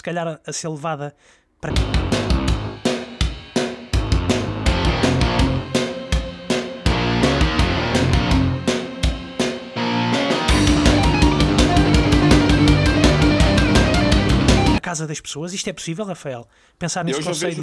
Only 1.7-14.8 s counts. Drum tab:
CC |--------|--------|--------|--------|
RD |b-b-b-b-|b-b-b-b-|b-b-b-b-|b-b-b-b-|
SD |--o---o-|--o---o-|--o---o-|--o---o-|
BD |oo-oo---|o---oo--|oo-oo---|o---o--o|

CC |--------|--------|x-------|--------|
RD |b-b-b-b-|b-b-----|-xxxxxxx|xxxxxxxx|
SD |--o---o-|--o---oo|--o---o-|--o---o-|
BD |o--oo---|o-------|oooooooo|oooooooo|

CC |--------|
RD |xxxxxxxx|
SD |--o---o-|
BD |oooooooo|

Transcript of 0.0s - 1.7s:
calhar, a ser levada para